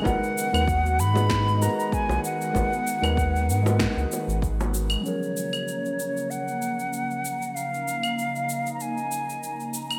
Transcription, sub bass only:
X:1
M:4/4
L:1/16
Q:"Swing 16ths" 1/4=96
K:F#
V:1 name="Sub bass" clef=bass
G,,, z2 D,,3 G,,4 z3 B,,, z2 | G,,, z2 D,,3 G,,2 z C,, z G,,,4 z | z16 | z16 |]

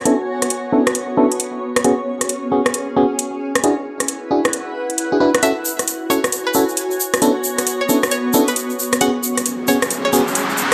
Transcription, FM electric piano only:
X:1
M:4/4
L:1/16
Q:"Swing 16ths" 1/4=134
K:C#phr
V:1 name="FM electric piano"
[B,CDEA] z4 z [B,CDEA] z3 [B,CDEA] z4 z | [B,CFG] z4 z [B,CFG] z3 [B,CFG] z4 z | [DEFG] z4 z [DEFG] z6 [DEFG] [DEFB] z | [CEFA] z4 z [CEFA] z3 [CEFA] z4 z |
[B,CDEA] z4 z [B,CDEA] z3 [B,CDEA] z4 z | [B,CFG] z4 z [B,CFG] z3 [B,CFG] z4 z |]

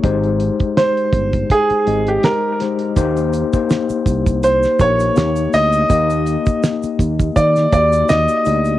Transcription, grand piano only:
X:1
M:4/4
L:1/16
Q:"Swing 16ths" 1/4=82
K:Eb
V:1 name="Grand piano"
z4 c4 A3 G B2 z2 | z8 c2 _d4 e2- | e4 z4 d2 d2 e4 |]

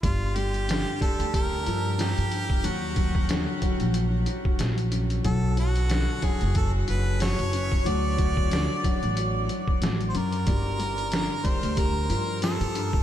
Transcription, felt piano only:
X:1
M:4/4
L:1/8
Q:"Swing 16ths" 1/4=92
K:Gm
V:1 name="Felt piano" clef=bass
G, G, D, G, G F, F, G,, | _G, G, D, G, _G G, G, _G,, | ^F, F, D, F, ^F F, F, ^F,, | ^F, F, D, F, ^F F, F, ^F,, |
G, G, D, G, G F, F, G,, |]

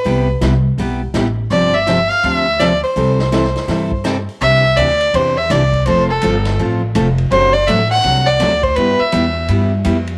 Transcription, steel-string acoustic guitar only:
X:1
M:4/4
L:1/16
Q:"Swing" 1/4=165
K:C
V:1 name="Steel-string acoustic guitar"
[C,G,B,EG]2 z2 [C,G,B,EG] z3 [C,G,B,EG]2 z2 [C,G,B,EG] z3 | [C,F,CDG]2 z2 [C,F,CDG] z3 [C,F,CDG]2 z2 [C,F,CDG] z3 | [C,E,G,CEA]2 z2 [C,E,G,CEA] z3 [C,E,G,CEA]2 z2 [C,E,G,CEA] z3 | [C,E,DG]2 z2 [C,E,DG] z3 [C,E,DG]2 z2 [C,E,DG] z3 |
[F,A,CFA]2 z2 [F,A,CFA] z3 [F,A,CFA]2 z2 [F,A,CFA] z3 | [C,^F,A,D^F]2 z2 [C,F,A,DF] z3 [C,F,A,DF]2 z2 [C,F,A,DF] z3 | [G,B,EG]2 z2 [G,B,EG] z3 [G,B,EG]2 z2 [G,B,EG] z3 |]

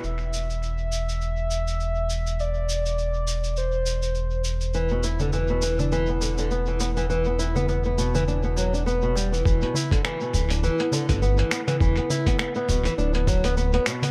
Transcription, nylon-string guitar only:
X:1
M:4/4
L:1/16
Q:"Swing 16ths" 1/4=102
K:Em
V:1 name="Nylon-string guitar" clef=bass
z16 | z16 | E, B,, E D, E, B,, E, D E, B, D, D, B, E, B, E, | E, B, E B, B, B, B,, E, D B, F, D B, B,, G, E, |
E, B,, E D, E, B,, E, D E, B, D, D, B, E, B, E, | E, B, E B, B, B, B,, E, D B, F, B, B, B, B,, B, |]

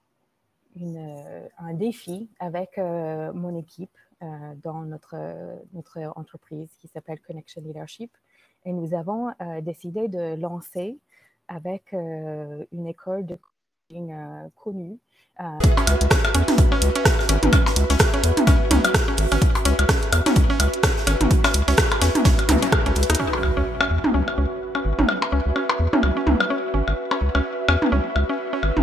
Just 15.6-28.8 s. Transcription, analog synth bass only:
X:1
M:4/4
L:1/16
Q:"Swing 16ths" 1/4=127
K:C#m
V:1 name="Analog synth bass" clef=bass
z2 C,, C,, z2 E,, z C,, z C,, z3 G,,, G,,, | z2 C,, C,, z2 E,, z C,, z C,, z3 G,,, G,,, | z2 C,, C,, z2 E,, z C,, z C,, z3 G,,, G,,, | z2 C,, C,, z2 E,, z C,, z C,, z2 C,, C,, D,, |
z2 C,, C,, z2 E,, z C,, z C,, z3 G,,, G,,, | z2 C,, C,, z2 E,, z C,, z C,, z3 G,,, G,,, | z2 C,, C,, z2 E,, z C,, z C,, z3 G,,, G,,, |]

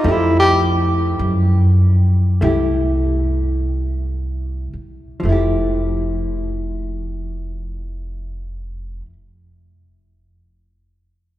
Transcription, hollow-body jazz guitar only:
X:1
M:4/4
L:1/8
Q:"Swing" 1/4=39
K:F
V:1 name="Hollow-body jazz guitar"
[F,A,EG]4 [A,EG]4 | [F,A,EG]8 |]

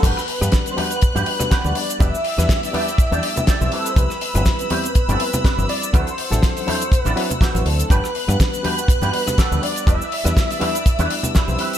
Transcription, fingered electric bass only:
X:1
M:4/4
L:1/16
Q:"Swing 16ths" 1/4=122
K:G
V:1 name="Fingered electric bass" clef=bass
G,,, z2 G,, z4 z G,, z3 D,, z2 | E,,, z2 E,, z4 z E,, z3 B,,, z2 | C,, z2 G,,, z4 z G,,, z3 G,,, z2 | D,, z2 A,,, z4 z A,,, z3 A,,, D,, z |
G,,, z2 G,, z4 z G,, z3 D,, z2 | E,,, z2 E,, z4 z E,, z3 B,,, z2 |]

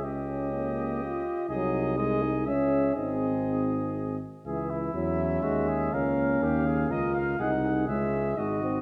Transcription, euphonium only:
X:1
M:3/4
L:1/8
Q:1/4=123
K:C#m
V:1 name="Euphonium"
C4- C z | F,2 G, D C2 | ^B,4- B, z | E,2 F,2 G,2 |
C4- C z | D2 G,2 G, ^B, |]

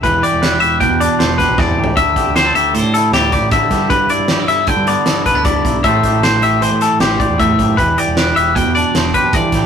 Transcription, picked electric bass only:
X:1
M:5/4
L:1/16
Q:1/4=155
K:Em
V:1 name="Picked electric bass" clef=bass
E,,,2 z E,,,3 E,,,3 E,,2 z E,,,3 B,,, E,,2 D,,2 | D,,2 z D,,3 D,,3 D,2 z D,,3 A,,,3 G,,2 | G,,,2 z G,,,3 G,,,3 G,,2 z G,,,3 D,,3 B,,,2 | A,,,2 z A,,,3 A,,,3 A,,2 z A,,,3 E,,3 F,,,2 |
E,,,2 z E,,,3 E,,,3 E,,2 z E,,,2 F,,,2 G,,,2 A,,,2 |]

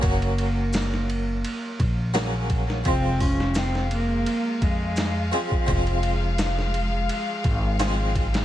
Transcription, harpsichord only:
X:1
M:4/4
L:1/8
Q:"Swing 16ths" 1/4=85
K:Fphr
V:1 name="Harpsichord"
[G,B,DG]6 [G,B,DA]2 | [F,A,Fc]6- [F,A,Fc] [F,A,CA] | [F,A,CF]6 [F,A,CA]2 |]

